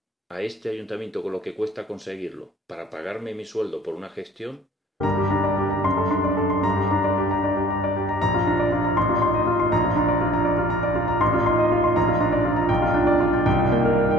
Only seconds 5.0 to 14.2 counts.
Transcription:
\new Staff \with { instrumentName = "Grand piano" } { \time 6/8 \key g \minor \tempo 4. = 79 << { <g, bes''>8 d'4 <fis, c'''>8 d'4 | <g, bes''>8 d'4 r4. | <bes,, bes''>8 d'4 <a,, c'''>8 ees'4 | <bes,, bes''>8 d'4 r4. |
<a,, c'''>8 ees'4 <bes,, bes''>8 d'4 | <b,, g''>8 d'4 <c, g''>8 bes8 ees'8 | } \\ { r16 g'16 bes''16 d''16 g'16 bes''16 r16 a'16 c'''16 d''16 a'16 c'''16 | r16 g'16 bes''16 d''16 g'16 bes''16 d''16 g'16 bes''16 d''16 g'16 bes''16 | r16 f'16 bes''16 d''16 f'16 bes''16 r16 f'16 c'''16 ees''16 f'16 c'''16 | r16 f'16 bes''16 d''16 f'16 bes''16 d''16 f'16 bes''16 d''16 f'16 bes''16 |
r16 f'16 c'''16 ees''16 f'16 c'''16 r16 f'16 bes''16 d''16 f'16 bes''16 | r16 f'16 g''16 d''16 f'16 g''16 r16 ees'16 g''16 bes'8 g''16 | } >> }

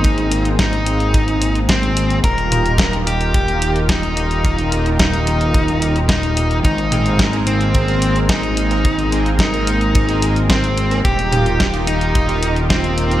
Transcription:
<<
  \new Staff \with { instrumentName = "Analog polysynth" } { \time 4/4 \key aes \major \tempo 4 = 109 r1 | r1 | r1 | r8 <c' aes' bes'>8. <c' aes' bes'>4 <c' aes' bes'>8. <c' aes' bes'>16 r8 <c' aes' bes'>16 |
r8 <c' aes' bes'>8. <c' aes' bes'>4 <c' aes' bes'>8. <c' aes' bes'>16 r8 <c' aes' bes'>16 | r8 <ees' f' g'>8. <ees' f' g'>4 <ees' f' g'>8. <ees' f' g'>16 r8 <ees' f' g'>16 | }
  \new Staff \with { instrumentName = "Lead electric guitar" } { \time 4/4 \key aes \major ees'4 ees'2 c'4 | bes'4. g'4. ees'4~ | ees'4 ees'2 ees'4 | ees'4. c'4. ees'4~ |
ees'4 ees'2 c'4 | g'4. ees'4. c'4 | }
  \new Staff \with { instrumentName = "Analog synth pad" } { \time 4/4 \key aes \major <aes bes c'>1 | <ees ees' f' g' bes'>1~ | <ees ees' f' g' bes'>1 | <aes bes c'>1~ |
<aes bes c'>1 | <ees ees' f' g' bes'>1 | }
  \new Staff \with { instrumentName = "Analog synth bass" } { \clef bass \time 4/4 \key aes \major aes,,1 | ees,,1~ | ees,,1 | aes,,1~ |
aes,,1 | ees,,1 | }
  \new DrumStaff \with { instrumentName = "Drums" } \drummode { \time 4/4 <hh bd>16 hh16 hh16 hh16 <hh bd sn>16 hh16 hh16 hh16 <hh bd>16 hh16 hh16 hh16 <hh bd sn>16 hh16 hh16 hh16 | <hh bd>16 hh16 <hh toml>16 hh16 <hh bd sn>16 hh16 hh16 hh16 <hh bd>16 hh16 hh16 hh16 <hh bd sn>16 hh16 hh16 hh16 | <hh bd>16 hh16 hh16 hh16 <hh bd sn>16 hh16 hh16 hh16 <hh bd>16 hh16 hh16 hh16 <hh bd sn>16 hh16 hh16 hh16 | <hh bd>16 hh16 <hh toml>16 hh16 <hh bd sn>16 hh16 hh16 hh16 <hh bd>16 hh16 hh16 hh16 <hh bd sn>16 hh16 hh16 hh16 |
<hh bd>16 hh16 hh16 hh16 <hh bd sn>16 hh16 hh16 hh16 <hh bd>16 hh16 hh16 hh16 <hh bd sn>16 hh16 hh16 hh16 | <hh bd>16 hh16 <hh toml>16 hh16 <hh bd sn>16 hh16 hh16 hh16 <hh bd>16 hh16 hh16 hh16 <hh bd sn>16 hh16 hh16 hh16 | }
>>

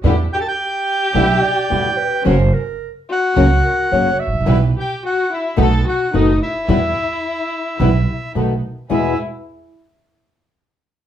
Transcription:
<<
  \new Staff \with { instrumentName = "Bandoneon" } { \time 4/4 \key e \minor \tempo 4 = 108 r8 g''32 a''32 g''2.~ g''16 | r4. fis''2 r8 | r8 g''8 fis''8 e''8 a''8 fis''8 dis''8 e''8~ | e''2. r4 |
e''8 r2. r8 | }
  \new Staff \with { instrumentName = "Clarinet" } { \time 4/4 \key e \minor r2 e''8 d''4 b'8 | c''8 ais'8. r4 r16 ais'8 cis''8 e''8~ | e''16 r2. r8. | r1 |
gis''8 r2. r8 | }
  \new Staff \with { instrumentName = "String section" } { \time 4/4 \key e \minor <d' e' g'>8 r4. <d' e' g'>8 r8 <d' e' g'>8 r8 | <cis' fis' ais'>8 r4. <cis' fis' ais'>8 r8 <cis' fis' ais'>8 r8 | <e' g' b'>8 r4. <dis' a' b'>8 r8 <dis' a' b'>8 r8 | <e' g' b'>8 r4. <e' g' b'>8 r8 <dis' a' b'>8 r8 |
<e' gis' b'>8 r2. r8 | }
  \new Staff \with { instrumentName = "Violin" } { \time 4/4 \key e \minor r8 g'32 a'32 g'2.~ g'16 | r4. fis'2 r8 | r8 g'8 fis'8 e'8 a'8 fis'8 dis'8 e'8~ | e'2. r4 |
e'8 r2. r8 | }
  \new Staff \with { instrumentName = "Nylon-string guitar" } { \clef bass \time 4/4 \key e \minor <b, d g b e'>8 r4. <b, d g b e'>8 r8 <b, d g b e'>8 r8 | <cis fis ais cis' fis'>8 r4. <cis fis ais cis' fis'>8 r8 <cis fis ais cis' fis'>8 r8 | <b, e g b e'>8 r4. <b, dis a b fis'>8 r8 <b, dis a b fis'>8 r8 | <b, e g b e'>8 r4. <b, e g b e'>8 r8 <b, dis a b fis'>8 r8 |
<e, b, e gis b e'>8 r2. r8 | }
  \new Staff \with { instrumentName = "Upright bass" } { \clef bass \time 4/4 \key e \minor e,16. r4. r32 b,,16. r8 r32 e,16. r8 r32 | fis,,16. r4. r32 cis,16. r8 r32 fis,,16. r16 gis,,32 a,,32 ais,,32 | b,,16. r4. r32 b,,16. r8 r32 fis,,16. r8 r32 | e,16. r4. r32 b,,16. r8 r32 b,,16. r8 r32 |
e,8 r2. r8 | }
>>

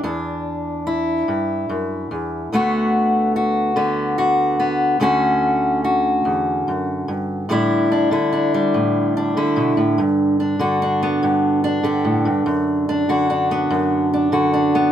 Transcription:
\new Staff \with { instrumentName = "Steel-string acoustic guitar" } { \time 6/8 \key d \major \tempo 4. = 48 << { d'4 e'2 | <d a b fis'>4 fis'8 b8 fis'8 b8 | <d a cis' fis'>4 fis'2 | <d g d' e'>8 d'16 e'16 d'16 g8. d'16 e'8. |
r8 d'16 fis'16 d'16 b8. d'16 g'8. | r8 d'16 fis'16 d'16 b8. d'16 fis'16 d'16 b16 | } \\ { e,4. g,8 fis,8 e,8 | d,4. d4. | d,4. e,8 fis,8 g,8 | a,8. d8. a,8. d16 b,16 a,16 |
g,8. d8. g,8. d16 a,16 g,16 | fis,8. d8. fis,8. d8. | } >> }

